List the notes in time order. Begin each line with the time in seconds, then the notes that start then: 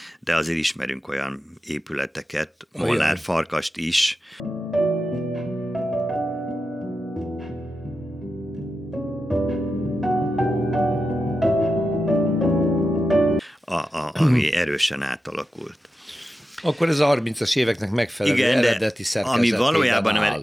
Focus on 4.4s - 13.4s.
Already playing: A2 C#3 E3 E4 C#5 D5 E5
4.45 A3
4.73 D5
4.77 E3 F#4
5.12 B2
5.45 F#3
5.75 B3 E5
5.93 D5
6.09 D4 D5 F#5
6.48 B3
6.81 F#3
7.16 E2
7.49 B2
7.85 D3
8.21 G3
8.58 D3
8.93 B2 C#4 C#5
9.30 E1 E2 D4 G4 B4 D5
9.48 B2
9.68 G3
9.85 D3
10.03 B3 F#4 F#5
10.22 D3
10.38 B1 B2 G4 G5
10.58 B2
10.73 G3 F#4 D5 F#5
10.93 D3
11.09 B3
11.27 D3
11.42 A1 A2 E4 G4 C#5 E5
11.59 E3
11.76 G3
11.92 E3
12.08 A2 D4 D5
12.26 G3
12.41 E2 E3 C#4 G4 C#5
12.61 E3
12.78 G3
12.95 E3
13.10 A2 D4 F#4 G4 D5
13.29 G3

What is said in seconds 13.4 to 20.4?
a, a, ami erősen átalakult. Akkor ez a 30-as éveknek megfelelő Igen, eredeti Ami valójában áll.